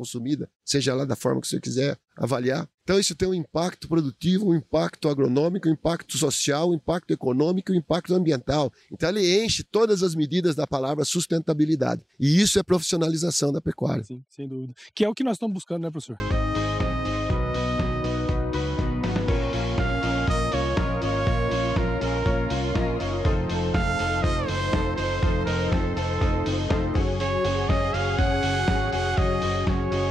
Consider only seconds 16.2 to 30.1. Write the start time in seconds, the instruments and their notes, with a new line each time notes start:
Already playing: clean electric guitar G#2 D#4 C5, steel-string acoustic guitar C4 D#4 G#4, synth keys D#4 G#4 C5, trumpet C5
16.29 fingered electric bass G#1, steel-string acoustic guitar G#3 C4, synth keys D#4 G#4 D#5, trumpet D#5, kick, closed hi-hat
16.33 steel-string acoustic guitar D#4 G#4
16.54 fingered electric bass G#1, steel-string acoustic guitar C4 D#4 G#4, synth keys D#4 G#4 C5, clean electric guitar C5, open hi-hat
16.58 steel-string acoustic guitar G#3
16.79 steel-string acoustic guitar G#2 D#3 G#3 C4 D#4 G#4, synth keys D#4 G#4 D#5, trumpet D#5, kick, snare, closed hi-hat
17.04 fingered electric bass G#1, steel-string acoustic guitar C4 D#4 G#4, synth keys D#4 G#4 D#5, clean electric guitar C5, open hi-hat
17.09 steel-string acoustic guitar G#3
17.29 fingered electric bass B1, steel-string acoustic guitar B2 D#3 F#3 B3 D#4 B4, synth keys D#4 F#4 B4, trumpet D#5, kick, closed hi-hat
17.54 fingered electric bass B1, steel-string acoustic guitar F#3 B3 D#4 B4, synth keys D#4 F#4 B4, open hi-hat
17.78 fingered electric bass B1, steel-string acoustic guitar B2 D#3 F#3 B3 D#4 B4, synth keys D#4 F#4 B4, kick, snare, closed hi-hat
18.03 fingered electric bass B1, steel-string acoustic guitar F#3 B3 D#4 B4, synth keys D#4 F#4 B4, open hi-hat
18.28 fingered electric bass B1, steel-string acoustic guitar F#3 B3 D#4 B4, synth keys D#4 F#4 B4, kick, closed hi-hat
18.52 fingered electric bass C#2, steel-string acoustic guitar B3 D#4 B4, synth keys D#4 F#4 B4, open hi-hat
18.57 steel-string acoustic guitar F#3
18.77 fingered electric bass B1, steel-string acoustic guitar B2 D#3 F#3 B3 D#4 B4, synth keys D#4 F#4 B4 B5, kick, snare, closed hi-hat
19.02 fingered electric bass G#1, steel-string acoustic guitar F#3 B3 D#4 B4, synth keys D#4 F#4 B4 F#5, snare, open hi-hat
19.16 snare
19.27 fingered electric bass A#1, steel-string acoustic guitar A#2 F3 A#3 C#4 F4 A#4, synth keys C#4 F4 A#4 C#5, violin section C#4, kick, open hi-hat, crash
19.52 fingered electric bass A#1, synth keys C#4 F4 A#4 C#5, steel-string acoustic guitar C#4 F4 A#4, open hi-hat
19.56 steel-string acoustic guitar A#3
19.77 fingered electric bass A#1, steel-string acoustic guitar A#2 F3 A#3 C#4 F4 A#4, synth keys C#4 F4 A#4 C#5, trumpet F5, kick, snare, open hi-hat
20.01 fingered electric bass A#1, synth keys C#4 F4 A#4 D#5, steel-string acoustic guitar C#4 F4 A#4, open hi-hat
20.06 steel-string acoustic guitar A#3
20.26 fingered electric bass A#1, steel-string acoustic guitar A#3 C#4 F4 A#4, synth keys C#4 F4 A#4 D#5, trumpet D#5, kick, open hi-hat
20.51 fingered electric bass C2, steel-string acoustic guitar A#3 C#4 F4 A#4, synth keys C#4 F4 A#4 C#5, trumpet C#5, open hi-hat
20.76 fingered electric bass A#1, steel-string acoustic guitar A#2 F3 A#3 C#4 F4 A#4, synth keys C#4 F4 A#4 D#5, violin section F4, kick, snare, open hi-hat
21.01 fingered electric bass G#1, steel-string acoustic guitar A#3 C#4 F4 A#4, synth keys C#4 F4 A#4 C#5, trumpet C#5, open hi-hat
21.25 fingered electric bass A#1, steel-string acoustic guitar A#2 F3 A#3 C#4 F4 A#4, synth keys C#4 F4 A#4 C#5, kick, open hi-hat
21.50 fingered electric bass A#1, steel-string acoustic guitar A#3 C#4 F4 A#4, synth keys C#4 F4 A#4 C#5, open hi-hat
21.75 fingered electric bass A#1, steel-string acoustic guitar A#2 F3 A#3 C#4 F4 A#4, synth keys C#4 F4 A#4 C#5, trumpet A#4, kick, snare, open hi-hat
22.00 fingered electric bass A#1, steel-string acoustic guitar A#3 C#4 F4 A#4, synth keys C#4 F4 A#4 C#5, clean electric guitar G#4, trumpet A#4, open hi-hat
22.14 clean electric guitar A#4
22.25 fingered electric bass A#1, steel-string acoustic guitar A#3 C#4 F4 A#4, synth keys C#4 F4 A#4 C#5, violin section F4, kick, open hi-hat
22.49 fingered electric bass C2, steel-string acoustic guitar A#3 C#4 F4 A#4, synth keys C#4 F4 A#4 C#5, open hi-hat
22.74 fingered electric bass A#1, steel-string acoustic guitar A#2 F3 A#3 C#4 F4 A#4, synth keys C#4 F4 A#4 D#5, kick, snare, open hi-hat
22.99 fingered electric bass F#1, steel-string acoustic guitar A#3 C#4 F4 A#4, synth keys C#4 F4 A#4 C#5, clean electric guitar D#4, open hi-hat
23.13 clean electric guitar F4
23.24 fingered electric bass F1, steel-string acoustic guitar F3 A3 C4 D#4 A4, synth keys D#4 F4 A4 C5, violin section A4, kick, open hi-hat
23.49 fingered electric bass F1, steel-string acoustic guitar C4 D#4 A4, synth keys D#4 F4 A4 C5, open hi-hat
23.74 fingered electric bass F1, steel-string acoustic guitar F3 A3 C4 D#4 A4, synth keys D#4 F4 A4, trumpet F5, kick, snare, open hi-hat
23.98 fingered electric bass F1, steel-string acoustic guitar C4 D#4 A4, synth keys D#4 F4 A4 C5, open hi-hat
24.22 fingered electric bass F1, steel-string acoustic guitar A3 C4 D#4, synth keys D#4 F4 A4 C5, violin section C5, trumpet D#5, kick, open hi-hat
24.27 steel-string acoustic guitar A4
24.46 fingered electric bass F#1, synth keys D#4 F4 A4 C5, steel-string acoustic guitar D#4 A4, trumpet C5, open hi-hat
24.51 steel-string acoustic guitar C4
24.72 fingered electric bass F1, steel-string acoustic guitar F3 A3 C4 D#4 A4, synth keys D#4 F4 A4 C5, kick, snare, open hi-hat
24.96 fingered electric bass F#1, synth keys D#4 F4 A4 C5, steel-string acoustic guitar D#4 A4, trumpet C5, open hi-hat
25.01 steel-string acoustic guitar C4
25.22 fingered electric bass F1, steel-string acoustic guitar F3 A3 C4 D#4 A4, synth keys D#4 F4 A4 C5, kick, open hi-hat
25.45 fingered electric bass F1, synth keys D#4 F4 A4 D#5, trumpet A#4, open hi-hat
25.49 steel-string acoustic guitar C4 D#4
25.70 fingered electric bass F1, steel-string acoustic guitar F3 A3 C4 D#4 A4, synth keys D#4 F4 A4, trumpet A4, kick, snare, open hi-hat
25.96 fingered electric bass F1, steel-string acoustic guitar C4 D#4 A4, synth keys D#4 F4 A4 C5, trumpet A4, open hi-hat
26.20 fingered electric bass F1, steel-string acoustic guitar A3 C4 D#4 A4, synth keys D#4 F4 A4 D#5, kick, open hi-hat
26.45 fingered electric bass F#1, steel-string acoustic guitar C4 D#4 A4, synth keys D#4 F4 A4 D#5, open hi-hat
26.69 fingered electric bass F1, steel-string acoustic guitar F3 A3 C4 D#4 A4, synth keys D#4 F4 A4 C5, kick, snare, open hi-hat
26.94 fingered electric bass F#1, clean electric guitar F#3, synth keys C#4 F#4 G#4 C#5, steel-string acoustic guitar F#4 G#4, violin section G#4, kick, open hi-hat
26.98 steel-string acoustic guitar C#4
27.19 steel-string acoustic guitar F#3 C#4 F#4 G#4, trumpet C#5, open hi-hat
27.43 fingered electric bass F#1, synth keys C#4 F#4 G#4 C5, steel-string acoustic guitar F#4 G#4, open hi-hat
27.48 steel-string acoustic guitar C#4
27.68 fingered electric bass F#1, steel-string acoustic guitar F#3 C#4 F#4 G#4, synth keys C#4 F#4 G#4 C#5, trumpet D#5, kick, snare, open hi-hat
27.93 fingered electric bass F#1, synth keys C#4 F#4 G#4 C#5, steel-string acoustic guitar F#4 G#4, trumpet F5, open hi-hat
27.97 steel-string acoustic guitar C#4
28.18 fingered electric bass F#1, steel-string acoustic guitar F#3 C#4 F#4 G#4, synth keys C#4 F#4 G#4 C#5, trumpet F#5, kick, open hi-hat
28.43 fingered electric bass F#1, synth keys C#4 F#4 G#4 C#5, steel-string acoustic guitar C#4 F#4 G#4, open hi-hat
28.68 fingered electric bass G#1, steel-string acoustic guitar F#3 C#4 F#4 G#4, synth keys C#4 F#4 G#4 C#5, kick, snare, open hi-hat
28.92 fingered electric bass F1, synth keys C#4 F#4 G#4 C#5, steel-string acoustic guitar C#4 F#4 G#4, trumpet F#5, open hi-hat
29.17 fingered electric bass F#1, steel-string acoustic guitar F#3 C#4 F#4 G#4, synth keys C#4 F#4 G#4 C#5, trumpet D#5, kick, open hi-hat
29.41 fingered electric bass F#1, synth keys C#4 F#4 G#4 C5, steel-string acoustic guitar F#4 G#4, open hi-hat
29.45 steel-string acoustic guitar C#4
29.66 fingered electric bass F#1, steel-string acoustic guitar F#3 C#4 F#4, synth keys C#4 F#4 G#4 C#5, trumpet C#5, kick, snare, open hi-hat
29.70 steel-string acoustic guitar G#4
29.90 fingered electric bass F#1, synth keys C#4 F#4 G#4 D#5, steel-string acoustic guitar F#4 G#4, open hi-hat
29.94 steel-string acoustic guitar C#4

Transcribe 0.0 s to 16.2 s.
consumida, seja lá da forma que você quiser avaliar. Então isso tem um impacto produtivo, um impacto agronômico, um impacto social, um impacto econômico, um impacto ambiental. Então ele enche todas as medidas da palavra sustentabilidade. E isso é profissionalização da pecuária. Sim, sem dúvida. Que é o que nós estamos buscando, né, professor?